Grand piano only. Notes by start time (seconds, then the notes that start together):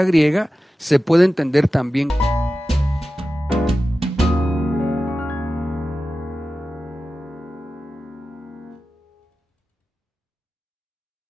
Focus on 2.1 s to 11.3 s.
2.20 D5 G#5 B5
3.50 G#3 B3 D4 F4
4.18 D#2 C#3 F#3 F4 D#6
4.73 G#4
4.80 C#5
4.88 F5
4.98 G#5
5.08 C#6
5.19 F6
5.30 G#6